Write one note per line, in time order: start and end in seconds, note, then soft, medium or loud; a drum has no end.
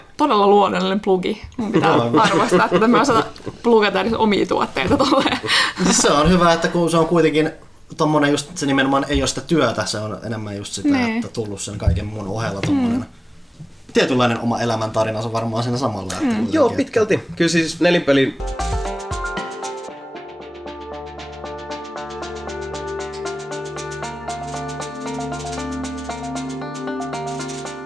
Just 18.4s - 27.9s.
18.40 18.52 F1 loud
18.40 18.84 G3 medium
18.40 19.35 C4 medium
18.40 19.10 F4 medium
18.40 19.85 G4 medium
18.40 18.59 A4 medium
18.40 19.88 A4 medium
18.40 19.85 C5 medium
18.40 19.87 G5 medium
18.40 19.85 A5 medium
18.40 19.87 A5 medium
18.47 shaker soft
18.59 18.76 A1 medium
18.59 18.72 G4 medium
18.59 18.71 F5 medium
18.59 shaker medium
18.63 shaker medium
18.67 shaker soft
18.70 19.94 A4 medium
18.70 18.84 F5 medium
18.70 kick medium
18.70 shaker soft
18.73 shaker soft
18.77 shaker soft
18.80 shaker soft
18.83 19.88 G3 medium
18.83 18.98 F5 medium
18.83 shaker soft
18.86 shaker soft
18.99 shaker soft
19.11 20.14 F4 medium
19.11 19.24 C6 medium
19.11 kick medium
19.11 shaker medium
19.24 19.31 F6 medium
19.24 shaker soft
19.37 19.61 C4 medium
19.37 cross-stick medium
19.37 shaker soft
19.51 shaker soft
19.63 19.94 C4 medium
19.63 19.75 A5 medium
19.63 shaker medium
19.77 shaker soft
19.83 shaker soft
19.88 23.98 D2 medium
19.88 20.91 D3 medium
19.88 27.85 D3 medium
19.88 23.99 F4 medium
19.88 21.94 A4 medium
19.88 27.85 A4 medium
19.88 27.85 A5 medium
19.88 shaker soft
19.96 shaker soft
20.14 21.18 F4 medium
20.14 shaker medium
20.28 shaker soft
20.40 20.66 D4 medium
20.40 shaker soft
20.54 shaker soft
20.66 21.18 D4 medium
20.66 shaker medium
20.80 shaker soft
20.92 21.95 D3 medium
20.92 shaker soft
21.06 shaker soft
21.18 22.21 F4 soft
21.18 shaker medium
21.32 shaker soft
21.44 21.70 D4 medium
21.44 shaker soft
21.58 shaker soft
21.70 22.47 D4 medium
21.70 shaker medium
21.84 shaker soft
21.96 22.98 D3 medium
21.96 24.01 G4 medium
21.96 shaker soft
22.10 shaker soft
22.22 23.25 F4 medium
22.22 shaker medium
22.36 shaker soft
22.47 22.73 D4 medium
22.47 shaker soft
22.61 shaker soft
22.73 23.51 D4 medium
22.73 shaker medium
22.87 shaker soft
22.99 24.02 D3 medium
22.99 shaker soft
23.13 shaker soft
23.25 24.27 F4 medium
23.25 shaker medium
23.39 shaker soft
23.51 23.76 D4 medium
23.51 shaker soft
23.65 shaker soft
23.76 24.53 D4 medium
23.76 shaker medium
23.91 shaker soft
24.02 27.85 D2 medium
24.02 25.04 A#3 medium
24.02 27.85 C4 medium
24.02 26.07 A4 medium
24.02 shaker soft
24.28 25.32 F4 medium
24.28 24.40 F5 medium
24.28 shaker medium
24.42 24.53 F5 medium
24.42 shaker soft
24.47 shaker soft
24.52 24.79 D4 medium
24.52 24.67 F5 medium
24.52 shaker soft
24.56 shaker soft
24.69 shaker soft
24.80 25.57 D4 medium
24.80 shaker medium
24.94 shaker soft
25.01 shaker soft
25.06 26.08 A#3 medium
25.06 shaker soft
25.13 shaker soft
25.19 25.31 F5 medium
25.19 shaker soft
25.32 26.35 F4 medium
25.32 25.44 F5 medium
25.32 shaker soft
25.39 shaker soft
25.45 25.57 F5 medium
25.45 shaker medium
25.52 shaker medium
25.58 25.83 D4 medium
25.58 shaker soft
25.72 shaker soft
25.83 26.61 D4 medium
25.83 shaker medium
25.97 shaker soft
26.04 shaker soft
26.09 27.12 A#3 medium
26.09 27.85 G4 medium
26.09 26.22 F5 medium
26.09 shaker soft
26.17 shaker soft
26.23 26.34 F5 medium
26.23 shaker soft
26.35 27.39 F4 medium
26.35 26.48 F5 medium
26.35 shaker medium
26.49 shaker soft
26.61 26.87 D4 medium
26.75 shaker soft
26.87 27.65 D4 medium
27.00 27.11 F5 medium
27.00 shaker soft
27.13 27.85 A#3 medium
27.13 27.25 F5 medium
27.13 shaker soft
27.26 27.38 F5 medium
27.26 shaker soft
27.30 shaker soft
27.34 shaker soft
27.37 27.85 F4 medium
27.37 shaker soft
27.40 shaker medium
27.49 shaker medium
27.53 shaker soft
27.57 shaker soft
27.65 27.85 D4 medium
27.65 shaker soft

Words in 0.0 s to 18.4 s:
todella luonnollinen plugi. Mun pitää Aivan. arvostaa, että me osata plugata edes omia tuotteita tolleen. Se on hyvä, että kun se on kuitenkin tommonen just, se nimenomaan ei ole sitä työtä, se on enemmän just sitä, Niin. että tullut sen kaiken muun ohella tommonen mm. Tietynlainen oma elämäntarinansa varmaan siinä samalla. Että kuitenkin, Joo, että- pitkälti. Kyllä siis nelinpeli